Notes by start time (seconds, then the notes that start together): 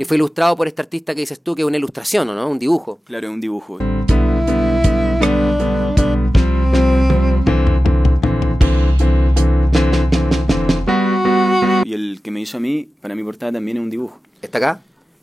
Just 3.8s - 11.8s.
Already playing: A1 D3 G3 C4
4.08 B1 D3 G3 B3 E4, kick, closed hi-hat
4.47 D3 G3 B3, closed hi-hat
4.84 D3 G3 B3, kick, closed hi-hat
5.20 D3 G3 B3 D4, cross-stick, closed hi-hat
5.60 D3 G3 B3, closed hi-hat
5.97 B1 D3 G3 B3 D4, kick, closed hi-hat
6.34 C2 F3 G3 C4, kick, snare
6.73 F3 G3 C4, snare
7.09 F3 G3 C4, high tom
7.46 C2 D3 E3 C4, mid tom
7.67 mid tom
7.85 D3 E3 C4, mid tom
8.05 floor tom
8.22 A#1 D3 E3 C4, floor tom
8.42 floor tom
8.60 C2 D3 E3 C4, kick, crash
8.99 D3 E3 C4, closed hi-hat
9.36 D3 E3 C4, closed hi-hat
9.75 D3 E3 C4, snare
9.92 snare
10.12 D3 E3 C4, snare
10.31 snare
10.48 F1 D3 E3 C4, snare
10.69 snare
10.87 G3 B3 F#4
11.25 G3 B3 F#4
11.62 G3 B3 F#4